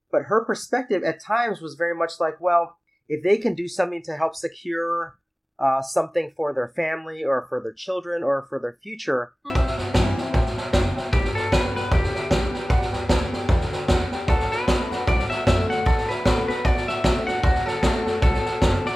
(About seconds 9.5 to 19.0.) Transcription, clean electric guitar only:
X:1
M:4/4
L:1/8
Q:"Swing" 1/4=152
K:G
V:1 name="Clean electric guitar"
e z6 z | G A B B G4- | G6 z2 | A B3 d e e f |
A B2 B d e2 f | F A3 A3 d |]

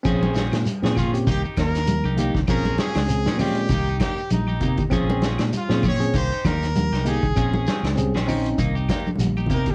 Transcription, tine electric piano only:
X:1
M:4/4
L:1/16
Q:"Swing 16ths" 1/4=98
K:Bbdor
V:1 name="Tine electric piano"
[CDA]2 z3 [CDA] z [CDG] z6 [B,EG] z | [CDA]2 z2 [CDA] z [A,CD]2 z6 z [EG] | [CDA]2 z3 [CDA] z [CDA] z6 [B,EG] z | [CDA]2 z2 [CDA] z [CDE]2 z6 z [EG] |]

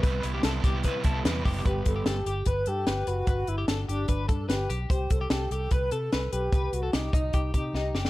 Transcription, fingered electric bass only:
X:1
M:4/4
L:1/16
Q:1/4=148
K:G
V:1 name="Fingered electric bass" clef=bass
C,,2 C,,2 C,,2 C,,3 z C,,2 E,,2 F,,,2 | G,,,2 G,,,2 G,,,2 G,,,2 G,,,2 G,,2 G,,,2 F,,,2 | G,,,2 G,,,2 G,,,2 G,,,2 G,,,2 G,,2 G,,,2 B,,,2 | C,,2 C,,2 C,,2 C,,2 C,,2 C,2 C,,2 B,,,2 |
C,,2 C,,2 C,,2 C,,2 C,,2 C,2 C,,2 F,,,2 |]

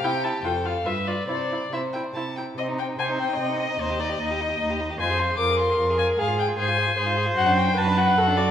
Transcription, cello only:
X:1
M:3/4
L:1/8
Q:1/4=149
K:C
V:1 name="Cello" clef=bass
C,2 F,,2 G,,2 | C,2 C,2 C,2 | [K:Fdor] C,2 C,2 C,2 | E,,2 E,,2 E,,2 |
F,,2 F,,2 F,,2 | A,,2 A,,2 A,,2 | [K:Dmix] F,,2 F,,2 F,,2 |]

